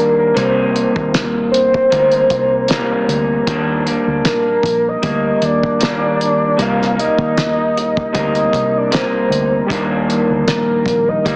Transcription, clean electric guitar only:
0.00 0.34 D#3 soft
0.00 0.36 G3 medium
0.00 0.37 A#3 medium
0.00 0.37 D4 medium
0.34 1.89 C3 medium
0.34 1.91 G3 medium
0.34 1.92 A#3 medium
0.39 1.93 D#4 medium
1.90 2.68 C3 medium
1.90 2.70 G3 medium
1.90 2.71 A#3 medium
1.90 2.72 D#4 medium
2.70 3.46 C3 medium
2.70 3.48 G3 medium
2.70 3.48 A#3 medium
2.70 3.49 D#4 medium
3.47 3.86 D#3 medium
3.47 3.87 G3 medium
3.47 3.87 A#3 medium
3.47 3.85 D4 medium
3.86 5.02 G3 soft
3.86 5.03 A#3 soft
3.86 5.03 D4 medium
5.02 5.80 G3 medium
5.02 5.81 A#3 medium
5.80 6.57 D#3 medium
5.80 6.58 G3 medium
5.80 6.59 A#3 medium
5.80 6.59 D4 medium
6.57 6.97 C3 medium
6.57 6.97 G3 medium
6.57 6.96 A#3 medium
6.57 6.94 D#4 medium
6.95 8.14 G3 soft
6.95 8.15 A#3 soft
6.95 8.15 D#4 soft
8.13 8.89 C3 soft
8.13 8.91 G3 medium
8.13 8.92 A#3 medium
8.13 8.93 D#4 medium
8.91 9.68 C3 soft
8.91 9.69 G3 medium
8.91 9.71 A#3 medium
8.91 9.72 D#4 medium
9.68 11.36 D#3 medium
9.68 11.25 G3 medium
9.68 11.25 A#3 medium
9.68 11.26 D4 medium
11.25 11.36 G3 medium
11.25 11.36 A#3 medium

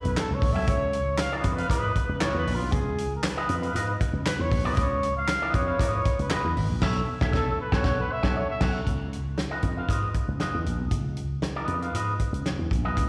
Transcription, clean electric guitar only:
0.55 0.73 A4 medium
0.55 0.72 C#5 medium
0.55 0.72 E5 medium
1.32 1.53 F4 medium
1.32 1.53 B4 medium
1.32 1.52 D#5 medium
1.58 1.68 F4 soft
1.58 1.69 B4 medium
1.58 1.70 F5 medium
1.69 1.90 F4 medium
1.69 1.90 B4 medium
1.69 1.91 D#5 medium
2.20 2.41 F4 medium
2.20 2.42 B4 medium
2.20 2.42 D#5 medium
3.37 3.54 F4 medium
3.37 3.54 B4 medium
3.37 3.54 D#5 medium
3.62 3.73 F4 medium
3.62 3.74 B4 medium
3.62 3.75 F5 medium
3.75 3.92 F4 medium
3.75 3.92 B4 medium
3.75 3.93 D#5 loud
4.65 4.86 F4 medium
4.65 4.85 B4 medium
4.65 4.85 D#5 medium
5.42 5.62 F4 medium
5.42 5.62 B4 medium
5.42 5.62 D#5 medium
5.67 5.78 F4 soft
5.67 5.78 B4 medium
5.67 5.80 F5 medium
5.79 6.00 F4 medium
5.79 6.00 B4 loud
5.79 6.00 D#5 medium
6.31 6.48 F4 medium
6.31 6.48 B4 loud
6.31 6.49 D#5 medium
6.82 7.00 A4 loud
6.82 7.00 C#5 loud
6.82 7.00 E5 loud
7.21 7.32 A4 loud
7.21 7.32 C#5 loud
7.21 7.31 E5 loud
7.32 7.51 A4 medium
7.32 7.51 C#5 medium
7.32 7.50 E5 medium
7.72 7.83 A4 loud
7.72 7.83 C#5 loud
7.72 7.82 F#5 loud
7.84 8.03 A4 loud
7.84 8.03 C#5 loud
7.84 8.02 F#5 loud
8.23 8.41 A4 loud
8.23 8.40 C#5 loud
8.23 8.40 F#5 loud
8.60 8.79 A4 loud
8.60 8.79 C#5 loud
8.60 8.78 F#5 loud
9.51 9.68 F4 medium
9.51 9.68 B4 medium
9.51 9.68 D#5 medium
9.77 9.88 F4 soft
9.77 9.89 B4 soft
9.77 9.90 F5 medium
9.89 10.07 F4 medium
9.89 10.07 B4 medium
9.89 10.07 D#5 medium
10.40 10.58 F4 medium
10.40 10.58 B4 medium
10.40 10.58 D#5 medium
11.56 11.77 F4 medium
11.56 11.77 B4 medium
11.56 11.76 D#5 medium
11.82 11.94 F4 medium
11.82 11.94 B4 medium
11.82 11.95 F5 medium
11.95 12.12 F4 medium
11.95 12.13 B4 medium
11.95 12.13 D#5 medium
12.85 13.02 F4 medium
12.85 13.02 B4 medium
12.85 13.01 D#5 medium

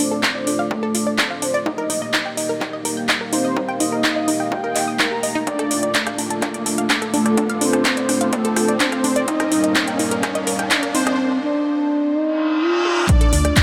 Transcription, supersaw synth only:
0.00 0.61 C5 medium
0.71 1.18 A4 medium
1.18 1.62 C5 medium
1.66 2.28 D#5 loud
3.33 3.77 C5 medium
3.80 4.52 D#5 medium
4.52 4.96 G5 medium
4.99 5.43 A#5 medium
5.47 6.09 D5 loud
7.14 7.58 A4 medium
7.61 8.33 C5 loud
8.33 8.77 A4 medium
8.80 9.24 C5 loud
9.28 9.90 D#5 loud
10.95 11.18 C5 medium
13.09 13.62 D5 loud

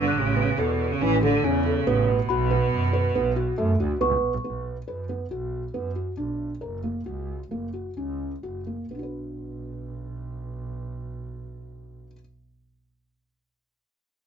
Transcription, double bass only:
0.00 0.13 G1 medium
0.16 0.56 A1 loud
0.59 0.99 E2 medium
1.02 1.42 A1 loud
1.44 1.85 E2 loud
1.87 2.28 A1 loud
2.30 2.70 B1 loud
2.72 3.13 F#2 medium
3.16 3.56 B1 medium
3.58 3.79 F#2 loud
3.80 4.00 D2 medium
4.02 4.21 C#2 loud
4.24 4.43 B1 medium
4.45 4.85 B1 medium
4.88 5.28 F#2 medium
5.31 5.72 B1 medium
5.75 6.15 F#2 medium
6.18 6.59 B1 medium
6.62 7.04 F#1 medium
7.06 7.48 C#2 medium
7.52 7.94 F#1 medium
7.97 8.41 C#2 medium
8.44 8.88 F#1 medium
8.91 12.07 B1 medium

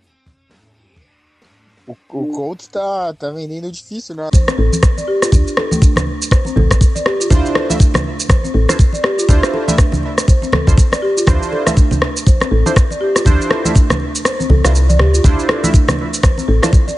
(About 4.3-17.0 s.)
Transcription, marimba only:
4.33 4.47 C5 medium
4.48 4.57 C4 medium
4.58 4.72 A4 medium
4.97 5.07 D5 medium
5.08 5.21 G4 medium
5.22 5.31 F4 medium
5.32 5.46 D4 medium
5.57 5.71 A4 medium
5.71 5.81 A3 medium
5.82 5.96 D4 medium
6.31 6.45 C5 medium
6.46 6.55 C4 medium
6.56 6.70 A4 medium
6.95 7.05 D5 medium
7.06 7.20 G4 medium
7.20 7.30 F4 medium
7.31 7.45 D4 medium
7.55 7.69 A4 medium
7.70 7.80 A3 medium
7.80 7.94 D4 medium
8.30 8.44 C5 medium
8.44 8.53 C4 medium
8.54 8.68 A4 medium
8.93 9.03 D5 medium
9.03 9.18 G4 loud
9.18 9.28 F4 medium
9.29 9.43 D4 medium
9.53 9.68 A4 loud
9.68 9.78 A3 medium
9.78 9.92 D4 medium
10.28 10.42 C5 medium
10.43 10.52 C4 medium
10.53 10.67 A4 medium
10.92 11.02 D5 medium
11.02 11.16 G4 loud
11.17 11.26 F4 medium
11.27 11.41 D4 medium
11.52 11.66 A4 medium
11.66 11.76 A3 medium
11.77 11.91 D4 medium
12.27 12.40 C5 medium
12.41 12.50 C4 medium
12.51 12.65 A4 loud
12.91 13.00 D5 medium
13.01 13.15 G4 medium
13.15 13.25 F4 medium
13.26 13.40 D4 medium
13.50 13.64 A4 loud
13.64 13.75 A3 medium
13.75 13.89 D4 medium
14.25 14.39 C5 medium
14.39 14.49 C4 medium
14.50 14.64 A4 medium
14.89 14.99 D5 medium
14.99 15.13 G4 medium
15.14 15.23 F4 medium
15.24 15.38 D4 medium
15.49 15.63 A4 medium
15.63 15.73 A3 medium
15.74 15.88 D4 medium
16.23 16.37 C5 medium
16.38 16.47 C4 medium
16.48 16.62 A4 loud
16.87 16.97 D5 medium

